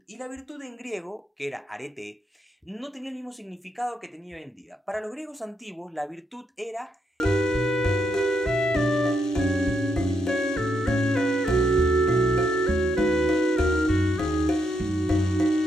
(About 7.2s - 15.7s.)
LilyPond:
<<
  \new Staff \with { instrumentName = "Clarinet" } { \time 7/8 \key fis \dorian \tempo 4 = 99 b'4. b'8 e''8 d''8 r8 | cis''4 r8 cis''8 a'8 cis''8 b'8 | a'2 cis''8 b'4 | ais'8 fis'8 gis'8 fis'2 | }
  \new Staff \with { instrumentName = "Kalimba" } { \time 7/8 \key fis \dorian g'4 fis'8 g'4 d'8 d'8 | fis'4 e'8 fis'4 cis'8 cis'8 | fis'4 e'8 fis'4 dis'8 dis'8 | fis'4 dis'8 fis'4 dis'8 dis'8 | }
  \new Staff \with { instrumentName = "Vibraphone" } { \time 7/8 \key fis \dorian r2. r8 | cis'2.~ cis'8 | fis'2.~ fis'8 | dis'2~ dis'8 dis'4 | }
  \new Staff \with { instrumentName = "Upright bass" } { \clef bass \time 7/8 \key fis \dorian g,8 b,8 g,8 r8 b,8 b,8 r8 | fis,8 a,8 fis,8 r8 a,8 a,8 r8 | b,,8 dis,8 b,,8 r8 dis,8 dis,8 r8 | dis,8 fis,8 dis,8 r8 fis,8 fis,8 r8 | }
>>